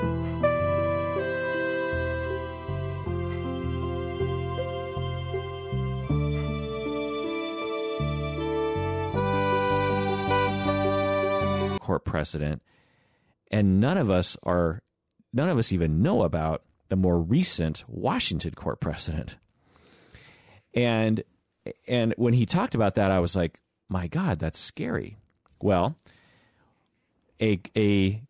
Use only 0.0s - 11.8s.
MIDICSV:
0, 0, Header, 1, 6, 480
1, 0, Start_track
1, 0, Key_signature, 1, "major"
1, 0, Tempo, 759494
1, 15, Time_signature, 4, 2, 24, 8
1, 7443, End_track
2, 0, Start_track
2, 0, Title_t, "String section"
2, 0, Program_c, 0, 48
2, 15, Note_on_c, 0, 83, 68
2, 17, Note_on_c, 0, 67, 66
2, 17, Note_on_c, 0, 72, 59
2, 17, Note_on_c, 0, 76, 58
2, 1916, Note_off_c, 0, 83, 0
2, 1917, Note_off_c, 0, 76, 0
2, 1934, Note_on_c, 0, 84, 76
2, 1935, Note_on_c, 0, 77, 59
2, 3831, Note_off_c, 0, 67, 0
2, 3831, Note_off_c, 0, 72, 0
2, 3836, Note_off_c, 0, 77, 0
2, 3836, Note_off_c, 0, 84, 0
2, 3857, Note_on_c, 0, 69, 70
2, 3857, Note_on_c, 0, 74, 65
2, 3859, Note_on_c, 0, 86, 80
2, 3860, Note_on_c, 0, 76, 62
2, 5757, Note_off_c, 0, 69, 0
2, 5757, Note_off_c, 0, 74, 0
2, 5758, Note_off_c, 0, 86, 0
2, 5759, Note_off_c, 0, 76, 0
2, 5775, Note_on_c, 0, 86, 75
2, 5777, Note_on_c, 0, 83, 66
2, 5778, Note_on_c, 0, 55, 71
2, 5778, Note_on_c, 0, 74, 64
2, 7443, Note_off_c, 0, 55, 0
2, 7443, Note_off_c, 0, 74, 0
2, 7443, Note_off_c, 0, 83, 0
2, 7443, Note_off_c, 0, 86, 0
2, 7443, End_track
3, 0, Start_track
3, 0, Title_t, "Violin section"
3, 0, Program_c, 1, 48
3, 5773, Note_on_c, 1, 67, 69
3, 5774, Note_on_c, 1, 79, 75
3, 7189, Note_off_c, 1, 67, 0
3, 7190, Note_off_c, 1, 79, 0
3, 7210, Note_on_c, 1, 66, 69
3, 7211, Note_on_c, 1, 78, 85
3, 7443, Note_off_c, 1, 66, 0
3, 7443, Note_off_c, 1, 78, 0
3, 7443, End_track
4, 0, Start_track
4, 0, Title_t, "Alto saxophone"
4, 0, Program_c, 2, 65
4, 0, Note_on_c, 2, 71, 72
4, 93, Note_off_c, 2, 71, 0
4, 273, Note_on_c, 2, 74, 92
4, 753, Note_on_c, 2, 72, 84
4, 762, Note_off_c, 2, 74, 0
4, 1704, Note_off_c, 2, 72, 0
4, 5303, Note_on_c, 2, 69, 81
4, 5754, Note_off_c, 2, 69, 0
4, 5790, Note_on_c, 2, 71, 94
4, 6478, Note_off_c, 2, 71, 0
4, 6511, Note_on_c, 2, 71, 97
4, 6612, Note_off_c, 2, 71, 0
4, 6751, Note_on_c, 2, 74, 103
4, 7443, Note_off_c, 2, 74, 0
4, 7443, End_track
5, 0, Start_track
5, 0, Title_t, "Felt piano"
5, 0, Program_c, 3, 0
5, 0, Control_c, 3, 64, 127
5, 14, Note_on_c, 3, 52, 62
5, 23, Control_c, 3, 64, 0
5, 126, Control_c, 3, 64, 127
5, 253, Note_on_c, 3, 47, 46
5, 491, Note_on_c, 3, 64, 50
5, 732, Note_on_c, 3, 67, 54
5, 966, Note_off_c, 3, 64, 0
5, 975, Note_on_c, 3, 64, 55
5, 1189, Note_off_c, 3, 47, 0
5, 1444, Note_off_c, 3, 67, 0
5, 1453, Note_on_c, 3, 67, 53
5, 1910, Note_off_c, 3, 52, 0
5, 1910, Note_off_c, 3, 64, 0
5, 1920, Note_off_c, 3, 67, 0
5, 1933, Note_on_c, 3, 53, 66
5, 1943, Control_c, 3, 64, 0
5, 2066, Control_c, 3, 64, 127
5, 2175, Note_on_c, 3, 60, 49
5, 2416, Note_on_c, 3, 65, 50
5, 2653, Note_on_c, 3, 67, 54
5, 2892, Note_on_c, 3, 72, 62
5, 3110, Note_off_c, 3, 60, 0
5, 3350, Note_off_c, 3, 65, 0
5, 3361, Note_off_c, 3, 67, 0
5, 3371, Note_on_c, 3, 67, 53
5, 3828, Note_off_c, 3, 72, 0
5, 3829, Note_off_c, 3, 53, 0
5, 3839, Note_off_c, 3, 67, 0
5, 3851, Note_on_c, 3, 50, 62
5, 3863, Control_c, 3, 64, 0
5, 3991, Control_c, 3, 64, 127
5, 4092, Note_on_c, 3, 57, 48
5, 4332, Note_on_c, 3, 62, 55
5, 4573, Note_on_c, 3, 64, 56
5, 4812, Note_on_c, 3, 69, 62
5, 5028, Note_off_c, 3, 57, 0
5, 5269, Note_off_c, 3, 62, 0
5, 5283, Note_off_c, 3, 64, 0
5, 5293, Note_on_c, 3, 64, 54
5, 5748, Note_off_c, 3, 50, 0
5, 5748, Note_off_c, 3, 69, 0
5, 5760, Note_off_c, 3, 64, 0
5, 5777, Note_on_c, 3, 55, 61
5, 5782, Control_c, 3, 64, 0
5, 5886, Control_c, 3, 64, 127
5, 5896, Note_on_c, 3, 62, 47
5, 6016, Note_on_c, 3, 67, 52
5, 6126, Note_off_c, 3, 62, 0
5, 6136, Note_on_c, 3, 62, 49
5, 6243, Note_off_c, 3, 55, 0
5, 6252, Note_on_c, 3, 55, 55
5, 6366, Note_off_c, 3, 67, 0
5, 6375, Note_on_c, 3, 67, 48
5, 6484, Note_off_c, 3, 62, 0
5, 6494, Note_on_c, 3, 62, 55
5, 6605, Note_off_c, 3, 55, 0
5, 6614, Note_on_c, 3, 55, 51
5, 6722, Note_off_c, 3, 62, 0
5, 6731, Note_on_c, 3, 62, 72
5, 6844, Note_off_c, 3, 67, 0
5, 6853, Note_on_c, 3, 67, 48
5, 6961, Note_off_c, 3, 62, 0
5, 6971, Note_on_c, 3, 62, 54
5, 7086, Note_off_c, 3, 67, 0
5, 7096, Note_on_c, 3, 67, 53
5, 7206, Note_off_c, 3, 55, 0
5, 7216, Note_on_c, 3, 55, 55
5, 7325, Note_off_c, 3, 67, 0
5, 7334, Note_on_c, 3, 67, 53
5, 7443, Note_off_c, 3, 55, 0
5, 7443, Note_off_c, 3, 62, 0
5, 7443, Note_off_c, 3, 67, 0
5, 7443, End_track
6, 0, Start_track
6, 0, Title_t, "Fingered electric bass"
6, 0, Program_c, 4, 33
6, 14, Note_on_c, 4, 28, 95
6, 349, Note_off_c, 4, 28, 0
6, 374, Note_on_c, 4, 30, 72
6, 1190, Note_off_c, 4, 30, 0
6, 1216, Note_on_c, 4, 28, 83
6, 1670, Note_off_c, 4, 28, 0
6, 1695, Note_on_c, 4, 30, 80
6, 1919, Note_off_c, 4, 30, 0
6, 1937, Note_on_c, 4, 29, 92
6, 2271, Note_off_c, 4, 29, 0
6, 2297, Note_on_c, 4, 28, 76
6, 2631, Note_off_c, 4, 28, 0
6, 2657, Note_on_c, 4, 29, 87
6, 3111, Note_off_c, 4, 29, 0
6, 3137, Note_on_c, 4, 29, 86
6, 3591, Note_off_c, 4, 29, 0
6, 3616, Note_on_c, 4, 36, 75
6, 3839, Note_off_c, 4, 36, 0
6, 3856, Note_on_c, 4, 38, 104
6, 4215, Note_off_c, 4, 38, 0
6, 4215, Note_on_c, 4, 36, 77
6, 5030, Note_off_c, 4, 36, 0
6, 5054, Note_on_c, 4, 38, 87
6, 5509, Note_off_c, 4, 38, 0
6, 5533, Note_on_c, 4, 30, 83
6, 5757, Note_off_c, 4, 30, 0
6, 5772, Note_on_c, 4, 31, 96
6, 6108, Note_off_c, 4, 31, 0
6, 6131, Note_on_c, 4, 31, 90
6, 6468, Note_off_c, 4, 31, 0
6, 6492, Note_on_c, 4, 31, 81
6, 6717, Note_off_c, 4, 31, 0
6, 6730, Note_on_c, 4, 31, 95
6, 7187, Note_off_c, 4, 31, 0
6, 7209, Note_on_c, 4, 30, 83
6, 7435, Note_off_c, 4, 30, 0
6, 7443, End_track
0, 0, End_of_file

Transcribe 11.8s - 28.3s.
court precedent, and none of us are, none of us even know about the more recent Washington court precedent. And and when he talked about that, I was like, my God, that's scary. Well, a a